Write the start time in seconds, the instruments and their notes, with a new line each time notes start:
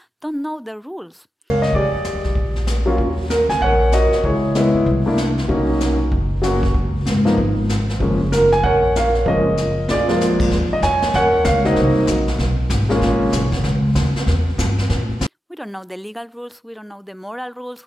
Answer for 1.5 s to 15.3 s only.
Already playing: upright bass C#2, grand piano A#4 C#5 F5
1.62 grand piano D#5, snare
1.73 upright bass F2, grand piano G4 G#4 D5, brush sweep, kick
2.04 snare, hi-hat pedal
2.13 upright bass D#2
2.24 upright bass B1, snare
2.35 upright bass A#1, brush sweep, kick
2.56 snare
2.67 snare, hi-hat pedal
2.86 grand piano F#3 A#3 C#4 F4
2.98 upright bass D#2, brush sweep, kick
3.30 grand piano A#4, snare, hi-hat pedal
3.49 upright bass C#2, grand piano G#5, snare
3.61 upright bass A#1, grand piano A#4 C#5 F#5, brush sweep, kick
3.92 grand piano F#4 A#4 D#5, snare, hi-hat pedal
4.12 muted upright bass stroke, snare
4.24 upright bass C#2, grand piano E4 G#4 C#5, brush sweep, kick
4.55 grand piano G#3 B3 E4 D#5, snare, hi-hat pedal
4.74 upright bass G2
4.86 upright bass C2, brush sweep, kick
5.06 grand piano A3 A#3 D4 E4
5.18 snare, hi-hat pedal
5.38 snare
5.48 upright bass B1, grand piano F#3 A#3 C#4 D#4, brush sweep, kick
5.80 snare, hi-hat pedal
6.12 upright bass F#1, brush sweep, kick
6.42 grand piano F#3 A#3 C#4 F#4, snare, hi-hat pedal
6.63 kick, snare
6.74 upright bass C#2, brush sweep, kick
7.06 upright bass G#2, snare, hi-hat pedal
7.25 grand piano F3 A#3 B3 D#4, snare
7.38 upright bass G#1, brush sweep, kick
7.69 snare, hi-hat pedal
7.89 snare
8.00 upright bass F#1, grand piano F3 G#3 A#3 C#4, brush sweep, kick
8.32 grand piano A#4, snare, hi-hat pedal
8.52 grand piano G#5, snare
8.63 upright bass A#1, grand piano A#4 C#5 F#5, brush sweep, kick
8.96 grand piano A#4 C#5 F5, snare, hi-hat pedal
9.15 snare
9.26 upright bass F#1, grand piano F3 G#3 A#3 C#4 A#4 D#5, brush sweep, kick
9.57 snare, hi-hat pedal
9.88 upright bass A#1, grand piano F4 G#4 D5, snare
10.08 grand piano F3 G#3 A#3 F4, snare
10.21 snare, hi-hat pedal
10.40 upright bass E2, kick, crash
10.51 upright bass D#2, brush sweep, kick, snare
10.73 grand piano D#5
10.82 upright bass F2, grand piano C#5 G#5, kick, snare, hi-hat pedal
11.02 snare
11.14 upright bass D#2, grand piano A#4 C#5 F#5, brush sweep, kick, snare
11.45 upright bass C#2, grand piano F5, kick, snare, hi-hat pedal
11.65 grand piano F#3 A#3 C4 D#4 F#4 A#4 D#5, snare
11.76 upright bass C2, brush sweep, kick, snare
12.07 upright bass A#1, kick, snare, hi-hat pedal
12.28 snare
12.38 upright bass B1, brush sweep, kick, snare
12.70 upright bass G#1, kick, snare, hi-hat pedal
12.89 grand piano G#3 A#3 C#4 F4, snare
13.01 upright bass A#1, brush sweep, kick, snare
13.32 upright bass B1, kick, snare, hi-hat pedal
13.52 kick, snare
13.64 upright bass C#2, brush sweep, kick, snare
13.95 upright bass D#2, kick, snare, hi-hat pedal
14.14 muted upright bass stroke, snare
14.27 upright bass E2, brush sweep, kick, snare
14.58 upright bass G2, kick, snare, hi-hat pedal
14.78 snare
14.89 upright bass A2, brush sweep, kick, snare
15.21 upright bass B2, kick, snare, hi-hat pedal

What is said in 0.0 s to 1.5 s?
don't know the rules.